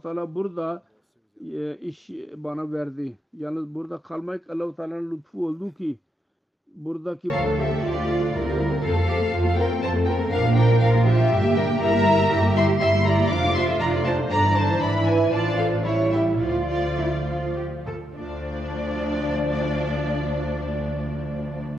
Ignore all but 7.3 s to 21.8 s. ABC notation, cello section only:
X:1
M:3/4
L:1/8
Q:1/4=119
K:Dm
V:1 name="Cello section"
A2 G F B2 | A G F C3 | D2 F2 G2 | B2 G2 E2 |
F4 D2 | E2 F2 E2 | F2 E F G A | D,,6- |
D,,6 |]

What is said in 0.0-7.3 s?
Teala burada e, iş bana verdi. Yalnız burada kalmak Allah-u Teala'nın lütfu oldu ki buradaki